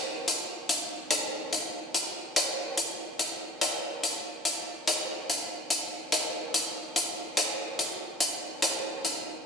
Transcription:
0.28 closed hi-hat
0.69 closed hi-hat
1.11 closed hi-hat
1.53 closed hi-hat
1.94 closed hi-hat
2.36 closed hi-hat
2.77 closed hi-hat
3.19 closed hi-hat
3.61 closed hi-hat
4.04 closed hi-hat
4.45 closed hi-hat
4.87 closed hi-hat
5.30 closed hi-hat
5.70 closed hi-hat
6.12 closed hi-hat
6.54 closed hi-hat
6.96 closed hi-hat
7.37 closed hi-hat
7.79 closed hi-hat
8.20 closed hi-hat
8.62 closed hi-hat
9.05 closed hi-hat

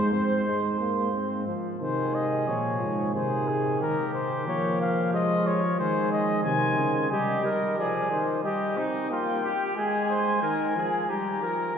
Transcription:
Already playing: G#2 G#3 C5
0.13 C4
0.46 G#3
0.80 A#3
1.13 C4
1.47 F3
1.80 C3 D#3 G#4 C5
2.15 D#5
2.47 A#2 F3 C#5
2.81 G#2
3.13 C3 D#3 G#4 C5
3.48 G#4
3.81 D#3 G4 A#4
4.14 C5
4.47 F3 A#3 C#5
4.81 F5
5.13 G#3 F4 D#5
5.47 C#5
5.79 D#3 G#3 G#4 C5
6.12 D#5
6.44 C3 D#3 C5 G#5
6.78 C#3
7.11 G3 G4 D#5
7.44 G3 A#4
7.77 F3 G#4 D5
8.11 D#3 C5
8.44 G3 G4 D#5
8.77 C4 D#4
9.11 A#3 F4 G5
9.44 G4
9.76 G#3 G#4 G#5
10.10 C5
10.42 D#3 A#4
10.76 F3 G#4
11.09 G3 G4 A#5
11.42 F3 A#4

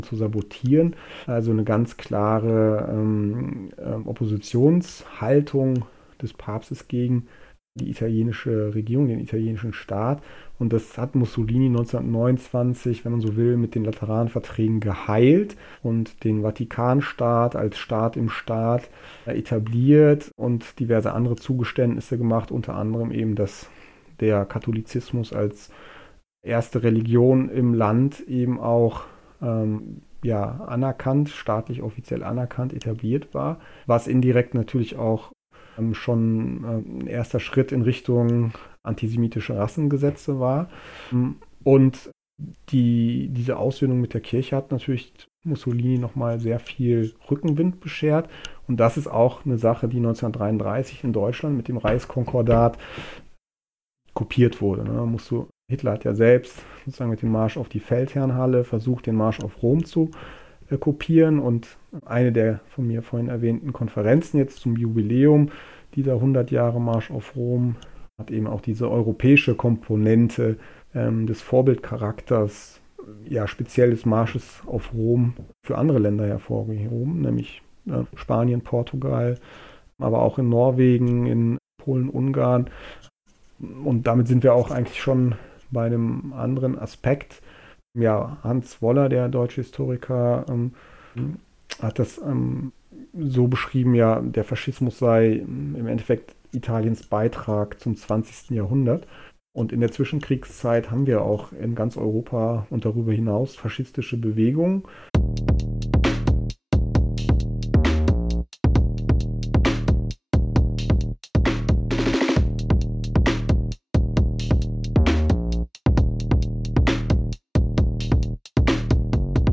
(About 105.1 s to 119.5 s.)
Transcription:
105.15 D#1, kick, closed hi-hat
105.37 closed hi-hat
105.48 D#1, kick
105.60 closed hi-hat
105.82 closed hi-hat
105.94 D#1, kick
106.05 cross-stick, snare, clap, closed hi-hat
106.27 D#1, kick, closed hi-hat
106.50 closed hi-hat
106.72 D#1, kick, closed hi-hat
106.95 D#1, kick, closed hi-hat
107.18 open hi-hat
107.29 D#1, kick
107.40 closed hi-hat
107.63 closed hi-hat
107.74 D#2, kick
107.85 cross-stick, snare, clap, closed hi-hat
108.08 A#1, kick, closed hi-hat
108.30 closed hi-hat
108.53 closed hi-hat
108.64 D#1, kick
108.75 D#1, kick, closed hi-hat
108.98 closed hi-hat
109.09 D#1, kick
109.20 closed hi-hat
109.43 closed hi-hat
109.55 D#1, kick
109.66 cross-stick, snare, clap, closed hi-hat
109.88 D#1, kick, closed hi-hat
110.11 closed hi-hat
110.33 D#1, kick, closed hi-hat
110.56 D#1, kick, closed hi-hat
110.79 open hi-hat
110.90 D#1, kick
111.01 closed hi-hat
111.24 closed hi-hat
111.35 D#1, kick, closed hi-hat
111.46 cross-stick, snare, clap, closed hi-hat
111.69 D#1, kick, closed hi-hat
111.91 snare, closed hi-hat
111.99 snare
112.06 snare
112.14 snare, closed hi-hat
112.21 snare
112.29 snare
112.36 D#1, kick, closed hi-hat
112.59 closed hi-hat
112.70 D#1, kick
112.81 closed hi-hat
113.04 closed hi-hat
113.15 D#1, kick
113.27 cross-stick, snare, clap, closed hi-hat
113.49 D#1, kick, closed hi-hat
113.72 closed hi-hat
113.94 D#1, kick, closed hi-hat
114.17 D#1, kick, closed hi-hat
114.39 open hi-hat
114.51 D#1, kick
114.62 closed hi-hat
114.84 closed hi-hat
114.96 D#2, kick
115.07 cross-stick, snare, clap, closed hi-hat
115.29 A#1, kick, closed hi-hat
115.52 closed hi-hat
115.75 closed hi-hat
115.86 D#1, kick
115.97 D#1, kick, closed hi-hat
116.20 closed hi-hat
116.31 D#1, kick
116.42 closed hi-hat
116.65 closed hi-hat
116.76 D#1, kick
116.88 cross-stick, snare, clap, closed hi-hat
117.10 D#1, kick, closed hi-hat
117.33 closed hi-hat
117.55 D#1, kick, closed hi-hat
117.78 D#1, kick, closed hi-hat
118.00 open hi-hat
118.12 D#1, kick
118.23 closed hi-hat
118.45 closed hi-hat
118.57 D#1, kick, closed hi-hat
118.68 cross-stick, snare, clap, closed hi-hat
118.90 D#1, kick, closed hi-hat
119.13 F#1, kick, closed hi-hat
119.36 D#1, kick, closed hi-hat
119.47 kick

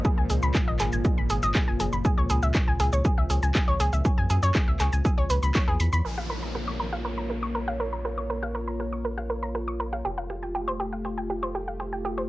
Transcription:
Already playing: A#2 F3
0.05 G#4, kick, shaker
0.18 C#2 G#5
0.30 C#2 G#4, open hi-hat, shaker
0.43 C#2 B5, shaker
0.55 G#4, kick, clap, shaker
0.68 G#1 D#5
0.80 G#1 G#4, clap, open hi-hat, shaker
0.93 G#1 G#5, shaker
1.05 G#4, kick, shaker
1.18 G#1 B5
1.30 G#1 G#4, open hi-hat, shaker
1.43 G#1 D#5, shaker
1.55 G#4, kick, clap, shaker
1.68 F#1 G#5
1.80 F#1 G#4, open hi-hat, shaker
1.93 F#1 B5, shaker
2.05 G#4, kick, shaker
2.18 C#2 C#5
2.30 C#2 G#4, open hi-hat, shaker
2.43 C#2 E5, shaker
2.55 G#4, kick, clap, shaker
2.68 C#2 G#5
2.80 C#2 G#4, open hi-hat, shaker
2.93 C#2 C#5, shaker
3.05 G#4, kick, shaker
3.18 C#2 E5
3.30 C#2 G#4, open hi-hat, shaker
3.43 C#2 G#5, shaker
3.55 G#4, kick, clap, shaker
3.68 C#2 C#5
3.80 C#2 G#4, open hi-hat, shaker
3.93 C#2 E5, shaker
4.05 G#4, kick, shaker
4.18 F#2 G#5
4.30 F#2 G#4, open hi-hat, shaker
4.43 F#2 C#5, shaker
4.55 G#4, kick, clap, shaker
4.68 C#2 E5
4.80 C#2 G#4, clap, open hi-hat, shaker
4.93 C#2 G#5, shaker
5.05 G#4, kick, shaker
5.18 C#2 C#5
5.30 C#2 B4, open hi-hat, shaker
5.43 C#2 B5, shaker
5.55 C#5, kick, clap, shaker
5.68 E2 G#4
5.80 E2 B5, open hi-hat, shaker
5.93 E2 B5, shaker
6.05 A#1 A#3 F4 A#4 C#5, crash, downlifter
6.18 F5, cross-stick
6.30 A#4
6.43 A#5
6.55 A#4, cross-stick
6.68 C#6
6.80 A#4
6.93 F5, cross-stick
7.05 A#4
7.18 A#5
7.30 A#4, cross-stick
7.43 C#6
7.55 A#4
7.68 F5, cross-stick
7.80 A#4
7.93 A#5
8.05 A#4, cross-stick
8.18 C#6
8.30 A#4
8.43 F5, cross-stick
8.55 A#4
8.68 A#5
8.80 A#4, cross-stick
8.93 C#6
9.05 A#4
9.18 F5, cross-stick
9.30 A#4
9.43 A#5
9.55 A#4, cross-stick
9.68 C#6
9.80 A#4
9.93 F5, cross-stick
10.05 F1 A3 G4
10.18 F5
10.30 G4, cross-stick
10.43 G5
10.55 G4
10.68 C5, cross-stick
10.80 G4
10.93 F5
11.05 G4, cross-stick
11.18 G5
11.30 G4
11.43 C5, cross-stick
11.55 G4
11.68 F5
11.80 G4, cross-stick
11.93 G5
12.05 G4
12.18 C5, cross-stick

